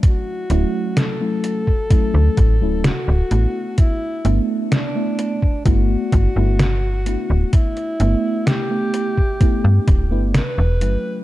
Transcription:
<<
  \new Staff \with { instrumentName = "Alto saxophone" } { \time 4/4 \key g \lydian \tempo 4 = 64 fis'4 a'2 fis'4 | e'8 r8 d'4 fis'2 | e'4 g'4. r8 b'4 | }
  \new Staff \with { instrumentName = "FM electric piano" } { \time 4/4 \key g \lydian <fis a cis' e'>8 <fis a cis' e'>8. <fis a cis' e'>8 r16 <fis a cis' e'>8. <fis a cis' e'>16 r8 <a b d' e'>8~ | <a b d' e'>8 <a b d' e'>8. <a b d' e'>8 r16 <a b d' e'>8. <a b d' e'>16 r8 <a b d' e'>8~ | <a b d' e'>8 <a b d' e'>8. <a b d' e'>8 r16 <a b d' e'>8. <a b d' e'>16 r8 <fis a cis' e'>8 | }
  \new Staff \with { instrumentName = "FM bass" } { \clef bass \time 4/4 \key g \lydian r8 d,,16 r4. d,16 a,,16 d,,16 r16 d,,16 a,,16 r16 | r8 g,,16 r4 r16 g,,16 r16 g,,16 g,,8. r16 d,,16 | r8 g,,16 r4. g,16 d,,16 g,,16 r16 e,,16 g,,16 r16 | }
  \new DrumStaff \with { instrumentName = "Drums" } \drummode { \time 4/4 <hh bd>8 hh8 <hh sn>8 hh16 bd16 <hh bd>8 <hh bd>8 <hh sn>8 hh8 | <hh bd>8 hh8 <hh sn>8 hh16 bd16 <hh bd>8 <hh bd>8 <hh sn>8 hh8 | <hh bd>16 hh16 hh8 <hh sn>8 hh16 bd16 <hh bd>8 <hh bd>8 <hh sn>8 hh8 | }
>>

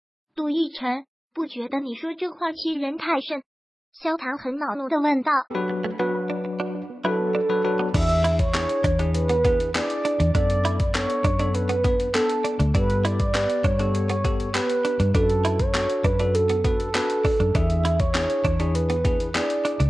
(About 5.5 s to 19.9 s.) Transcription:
<<
  \new Staff \with { instrumentName = "Soft synth lead" } { \time 4/4 \key e \dorian \tempo 4 = 100 r2 r8 a'4. | e''8. cis''4~ cis''16 b'4 d''4 | d''4 cis''4 b'4 a'8. r16 | b'8 d''4 cis''4. b'4 |
a'8. cis''8. b'8 a'8 a'4. | e''8. cis''4~ cis''16 b'4 d''4 | }
  \new Staff \with { instrumentName = "Tine electric piano" } { \time 4/4 \key e \dorian <fis d' fis' b'>8 r16 <fis d' fis' b'>4~ <fis d' fis' b'>16 r8 <fis d' fis' b'>8 r16 <fis d' fis' b'>16 <fis d' fis' b'>8 | <d' e' gis'>8. r16 <d' e' gis'>8 r16 <d' e' gis'>8 r16 <d' e' gis'>8 <d' e' gis'>8. r16 | <b d' a'>8. r16 <b d' a'>8 r16 <b d' a'>8 r16 <b d' b'>8 <b d' a'>8. r16 | <b g' a'>8. r16 <b g' b'>8 r16 <b g' a'>8 r16 <b g' a'>8 <b g' b'>8. r16 |
<d' fis' b'>8. r16 <d' fis' a'>8 r16 <d' fis' a'>8 r16 <d' fis' b'>8 <d' fis' b'>8. r16 | <d' e' gis'>8. r16 <d' e' gis'>8 r16 <d' e' gis'>8 r16 <d' e' gis'>8 <d' e' gis'>8. r16 | }
  \new Staff \with { instrumentName = "Clean electric guitar" } { \time 4/4 \key e \dorian r8 a16 b16 r16 d'16 r16 d'16 r8 e'16 r16 d'16 r8 b16 | d'16 r16 e'16 r8. d'16 d'16 r16 b16 b16 r8. d'16 d'16 | d'16 r16 e'16 r8. d'16 d'16 r16 b16 b16 r8. d'16 d'16 | d'16 r16 e'16 r8. d'16 d'16 r16 b16 b16 r8. d'16 d'16 |
d'16 r16 e'16 r8. d'16 d'16 r16 b16 b16 r8. d'16 d'16 | d'16 r16 e'16 r8. d'16 d'16 r16 b16 b16 r8. d'16 d'16 | }
  \new Staff \with { instrumentName = "Synth pluck" } { \time 4/4 \key e \dorian fis16 b16 d'16 fis'16 b'16 d''16 r16 fis'16 d'16 b16 fis16 b16 d'16 r16 b'16 d''16 | r1 | r1 | r1 |
r1 | r1 | }
  \new Staff \with { instrumentName = "Fingered electric bass" } { \clef bass \time 4/4 \key e \dorian r1 | e,4. e,2 r16 e,16 | fis,4. fis,2 r16 d,16 | g,4. g,2 r16 g,16 |
fis,4. fis,2 r16 fis,16 | e,4. e,2 r16 cis,16 | }
  \new DrumStaff \with { instrumentName = "Drums" } \drummode { \time 4/4 r4 r4 r4 r4 | <cymc hh bd>16 hh16 hh16 <hh bd>16 <hc hh sn>16 hh16 <hh bd>16 hh16 hh16 hh16 <hh bd>16 hh16 <hc hh sn>16 hh16 hh16 hh16 | <hh bd>16 hh16 hh16 <hh bd>16 <hc hh sn>16 hh16 <hh bd>16 hh16 hh16 hh16 <hh bd>16 hh16 <hc hh sn>16 hh16 hh16 hh16 | <hh bd>16 hh16 hh16 <hh bd>16 <hc hh sn>16 hh16 <hh bd>16 hh16 hh16 hh16 <hh bd>16 hh16 <hc hh sn>16 hh16 hh16 hh16 |
<hh bd>16 hh16 hh16 <hh bd>16 <hc hh sn>16 hh16 <hh bd>16 hh16 hh16 hh16 <hh bd>16 hh16 <hc hh sn>16 hh16 <hho bd>16 hh16 | <hh bd>16 hh16 hh16 <hh bd>16 <hc hh sn>16 hh16 <hh bd>16 hh16 hh16 hh16 <hh bd>16 hh16 <hc hh sn>16 hh16 hh16 hh16 | }
>>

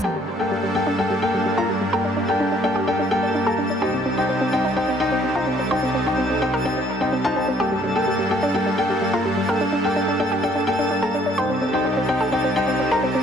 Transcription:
<<
  \new Staff \with { instrumentName = "Synth texture" } { \time 4/4 \key g \minor \tempo 4 = 127 <a' a''>1~ | <a' a''>1~ | <a' a''>1~ | <a' a''>1~ |
<a' a''>1~ | <a' a''>1~ | <a' a''>1 | }
  \new Staff \with { instrumentName = "Grand piano" } { \time 4/4 \key g \minor <bes a' g''>16 r8 <bes a' g''>8. <bes a' g''>16 r16 <bes a' g''>16 r16 <bes a' g''>8. <bes a' bes''>16 r8 | <bes a' g''>16 r8 <bes a' g''>8. <bes a' g''>16 r16 <bes a' g''>16 r16 <bes a' g''>8. <bes a' bes''>16 r8 | <ees' c'' g''>16 r8 <ees' c'' g''>8. <ees' c'' g''>16 r16 <ees' c'' g''>16 r16 <ees' c'' g''>8. <ees' c'' bes''>16 r8 | <ees' c'' g''>16 r8 <ees' c'' g''>8. <ees' c'' g''>16 r16 <ees' c'' g''>16 r8 <ees' c'' g''>16 r16 <ees' c'' a''>16 <ees' c'' a''>16 r16 |
<bes a' g''>16 r8 <bes a' g''>8. <bes a' g''>16 r16 <bes a' g''>16 r16 <bes a' g''>8. <bes a' bes''>16 r8 | <bes a' g''>16 r8 <bes a' g''>8. <bes a' g''>16 r16 <bes a' g''>16 r16 <bes a' g''>8. <bes a' bes''>16 r8 | <ees' c'' g''>16 r8 <ees' c'' g''>8. <ees' c'' g''>16 r16 <ees' c'' g''>16 r16 <ees' c'' g''>8. <ees' c'' bes''>16 r8 | }
  \new Staff \with { instrumentName = "Synth arpeggio sound" } { \time 4/4 \key g \minor g'16 g16 g16 r16 g16 g16 g16 d'16 g16 g16 r16 g16 g16 f'16 g16 g16 | bes'16 d'16 d'16 r16 d'16 d'16 d'16 g'16 d'16 d'16 r16 d'16 d'16 a'16 d'16 d'16 | g'16 c'16 c'16 r16 c'16 c'16 c'16 ees'16 c'16 c'16 r16 c'16 c'16 f'16 c'16 c'16 | c''16 c'16 c'16 r16 c'16 c'16 c'16 bes'16 c'16 c'16 r16 c'16 c'16 f'16 c'16 c'16 |
g'16 g16 g16 r16 g16 g16 g16 d'16 g16 g16 r16 g16 g16 f'16 g16 g16 | bes'16 d'16 d'16 r16 d'16 d'16 d'16 g'16 d'16 d'16 r16 d'16 d'16 a'16 d'16 d'16 | c''16 c'16 c'16 r16 c'16 c'16 c'16 a'16 c'16 c'16 r16 c'16 c'16 bes'16 c'16 c'16 | }
  \new Staff \with { instrumentName = "Supersaw synth" } { \time 4/4 \key g \minor << { a'1 | g'1~ | g'1~ | g'1 |
a'1~ | a'1 | g'1 | } \\ { <g, g bes d'>1~ | <g, g bes d'>1 | <c, c ees'>1~ | <c, c ees'>1 |
<g, bes d'>1~ | <g, bes d'>1 | <c, c g ees'>1 | } >> }
>>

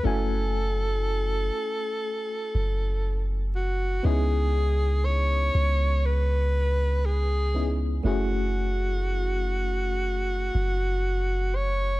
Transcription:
<<
  \new Staff \with { instrumentName = "Alto saxophone" } { \time 4/4 \key fis \dorian \tempo 4 = 60 a'2. r8 fis'8 | gis'4 cis''4 b'4 gis'8. r16 | fis'2.~ fis'8 cis''8 | }
  \new Staff \with { instrumentName = "FM electric piano" } { \time 4/4 \key fis \dorian <a cis' e' fis' gis''>1 | <b cis' dis' e' gis'>2.~ <b cis' dis' e' gis'>8 <b cis' dis' e' gis'>8 | <a cis' e' fis' gis'>1 | }
  \new Staff \with { instrumentName = "808-style bass" } { \clef bass \time 4/4 \key fis \dorian fis,,4. r4 fis,,4. | cis,4. cis,2~ cis,8 | fis,,2~ fis,,8 fis,,4. | }
>>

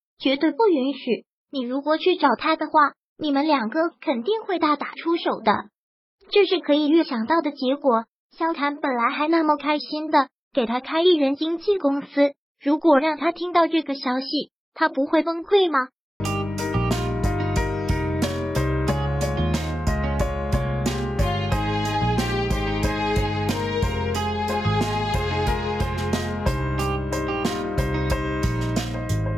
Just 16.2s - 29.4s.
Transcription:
<<
  \new Staff \with { instrumentName = "Violin section" } { \time 4/4 \key f \minor \tempo 4 = 91 r1 | r2. r8 f'8 | aes'4 g'8 g'8 aes'4 bes'4 | aes'2.~ aes'8 r8 |
r1 | }
  \new Staff \with { instrumentName = "Clean electric guitar" } { \time 4/4 \key f \minor g'16 r8 g'16 f'16 r8 ees'16 r8 ees'8 r4 | aes'16 r8 f'16 ees'16 r8 des'16 r8 bes8. r8. | aes'16 r8 aes'16 f'16 r8 ees'16 r8 ees'8 r4 | aes'16 r8 aes'16 f'16 r8 ees'16 r8 f'8. r8. |
g'16 r8 g'16 f'16 r8 ees'16 r8 ees'8 r4 | }
  \new Staff \with { instrumentName = "Grand piano" } { \time 4/4 \key f \minor <g ees' bes'>8 <g ees' bes'>8 <g ees' f'>8 <g ees' f'>8 <g ees' bes'>8 <g ees' bes'>8 <g ees' des''>8 <g ees' c''>8 | <aes f' des''>8 <aes f' des''>8 <aes f' c''>8 <aes f' ees''>8 <aes f' des''>8 <aes f' des''>8 <aes f' g'>8 <aes f' des''>8 | <aes ees' c''>8 <aes ees' ees''>8 <aes ees' c''>8 <aes ees' c''>8 <aes ees' c''>8 <aes ees' c''>8 <aes ees' c''>8 <aes f' c''>8~ | <aes f' c''>8 <aes f' c''>8 <aes f' ees''>8 <aes f' c''>8 <aes f' bes'>8 <aes f' c''>8 <aes f' ees''>8 <g ees' c''>8~ |
<g ees' c''>8 <g ees' c''>8 <g ees' f'>8 <g ees' c''>8 <g ees' c''>8 r8 f''16 <c'' ees''>8 c''16 | }
  \new Staff \with { instrumentName = "Grand piano" } { \clef bass \time 4/4 \key f \minor g,4 r2. | aes,4. r2 r8 | <aes, ees>4. r2 c8~ | c4 r2 r8 g,8~ |
g,4 r2. | }
  \new Staff \with { instrumentName = "Picked electric bass" } { \clef bass \time 4/4 \key f \minor g,,8. bes,,8. g,,4 f,,4 c,8 | des,8. ees,8. des,4 c,4 g,,8 | aes,,8. bes,,8. aes,,4 g,,4 f,,8~ | f,,8. aes,,8. f,,4 f,,4 c,8~ |
c,8. bes,,8. c,4 bes,,4 aes,,8 | }
  \new DrumStaff \with { instrumentName = "Drums" } \drummode { \time 4/4 hh8 hh8 <hh sn>8 <hh bd>8 <hh bd>8 <hh bd>8 <hh sn>8 hh8 | hh8 hh8 <hh sn>8 <hh bd>8 <hh bd>8 <hh bd>8 <hh sn>8 <hh bd>8 | <hh bd>8 hh8 <hh sn>8 <hh bd>8 <hh bd>8 <hh bd>8 <hh sn>8 <hh bd>8 | hh8 hh8 <hh sn>8 <hh bd>8 <hh bd>8 <hh bd>16 sn16 <hh sn>8 <hh bd>8 |
hh8 hh8 <hh sn>8 <hh bd>8 <hh bd>8 <hh bd>16 sn16 <hh sn>8 hh8 | }
>>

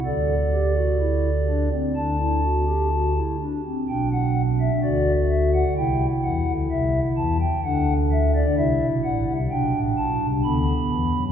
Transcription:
<<
  \new Staff \with { instrumentName = "Pipe organ" } { \time 4/4 \key g \major \tempo 4 = 64 << { d''2 a''4. r8 | g''16 fis''8 e''16 d''8 e''16 fis''16 g''8 fis''8 e''8 a''16 g''16 | fis''8 e''16 d''16 e''8 fis''8 g''8 a''8 b''4 | } \\ { a'8 g'16 fis'16 e'8 d'16 c'16 d'16 e'16 fis'16 g'16 fis'16 e'16 d'16 c'16 | d'4 fis'4 e'2 | d'4 e'4 d'4 b4 | } >> }
  \new Staff \with { instrumentName = "Pipe organ" } { \clef bass \time 4/4 \key g \major <d, d>2 <d, d>4. r8 | <b,, b,>4 <d, d>4 <c, c>8 <e, e>16 <d, d>16 <c, c>8 <e, e>8 | <d, d>4 <c, c>16 <b,, b,>16 <a,, a,>16 <c, c>16 <b,, b,>16 <a,, a,>16 <b,, b,>16 <c, c>16 <d, d>8 <e, e>16 <fis, fis>16 | }
>>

